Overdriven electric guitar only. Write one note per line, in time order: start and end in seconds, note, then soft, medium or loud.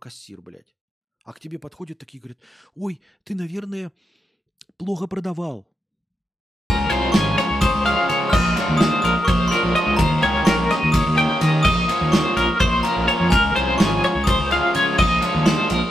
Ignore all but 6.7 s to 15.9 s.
6.90 7.13 F3 medium
6.90 7.13 G#3 medium
6.90 7.14 C#4 medium
6.90 7.14 F4 loud
7.14 7.45 F3 medium
7.14 7.45 G#3 medium
7.14 7.45 C#4 medium
7.14 7.45 F4 medium
7.85 8.07 F3 medium
7.85 8.08 G#3 medium
7.85 8.09 C#4 medium
7.85 8.09 F4 medium
8.09 8.32 F3 medium
8.09 8.33 G#3 medium
8.09 8.33 C#4 medium
8.09 8.33 F4 medium
8.56 8.79 F3 medium
8.56 8.79 G#3 medium
8.56 8.79 D4 medium
8.56 8.80 F4 loud
8.80 9.11 F3 medium
8.80 9.11 G#3 medium
8.80 9.11 D4 medium
8.80 9.12 F4 medium
9.51 9.73 F3 medium
9.51 9.74 G#3 medium
9.51 9.74 D4 medium
9.51 9.74 F4 medium
9.74 9.98 F3 medium
9.74 9.99 G#3 medium
9.74 9.99 D4 medium
9.74 9.99 F4 medium
10.21 10.44 D#3 medium
10.21 10.44 A#3 medium
10.21 10.45 C#4 medium
10.21 10.45 G4 loud
10.45 10.77 D#3 medium
10.45 10.77 A#3 medium
10.45 10.77 C#4 medium
10.45 10.77 G4 medium
11.16 11.39 D#3 medium
11.16 11.40 A#3 medium
11.16 11.41 C#4 medium
11.16 11.41 G4 loud
11.41 11.65 D#3 medium
11.41 11.65 A#3 medium
11.41 11.65 C#4 medium
11.41 11.65 G4 medium
11.88 12.12 F3 medium
11.88 12.12 A#3 medium
11.88 12.13 C#4 medium
11.88 12.12 F4 medium
12.13 12.44 F3 medium
12.13 12.44 A#3 medium
12.13 12.44 C#4 medium
12.13 12.44 F4 medium
12.84 13.06 F3 medium
12.84 13.07 A#3 medium
12.84 13.07 C#4 medium
12.84 13.07 F4 loud
13.07 13.32 F3 medium
13.07 13.32 A#3 medium
13.07 13.32 C#4 medium
13.07 13.32 F4 medium
13.55 13.77 F3 medium
13.55 13.77 G#3 medium
13.55 13.78 C#4 loud
13.55 13.78 F4 medium
13.78 14.10 F3 medium
13.78 14.10 G#3 medium
13.78 14.10 C#4 medium
13.78 14.10 F4 medium
14.51 14.73 F3 medium
14.51 14.74 G#3 medium
14.51 14.74 C#4 loud
14.51 14.74 F4 loud
14.74 14.98 F3 medium
14.74 14.99 G#3 medium
14.74 14.99 C#4 medium
14.74 14.99 F4 medium
15.21 15.44 F3 medium
15.21 15.45 G#3 medium
15.21 15.45 D4 medium
15.21 15.46 F4 loud
15.46 15.77 F3 medium
15.46 15.77 G#3 medium
15.46 15.77 D4 medium
15.46 15.78 F4 medium